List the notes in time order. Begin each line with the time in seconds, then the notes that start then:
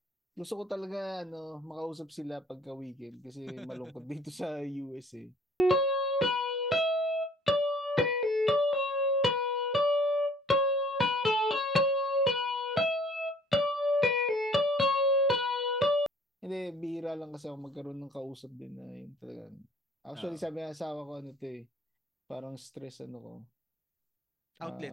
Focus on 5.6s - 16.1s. Already playing: F#4
5.71 C#5
6.22 B4
6.72 E5
7.48 D5
7.99 B4
8.23 A4
8.48 D5
8.73 C#5
9.25 B4
9.75 D5
10.50 C#5
11.01 B4
11.25 A4
11.51 C#5
11.76 C#5
12.27 B4
12.77 E5
13.53 D5
14.03 B4
14.29 A4
14.54 D5
14.80 C#5
15.30 B4
15.82 D5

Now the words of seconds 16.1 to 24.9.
Hindi, bihira lang kasi ako magkaroon ng kausap din na yun talaga. Actually, Oo. sabi ng asawa ko ano to eh, parang stress ano ko. Outlet.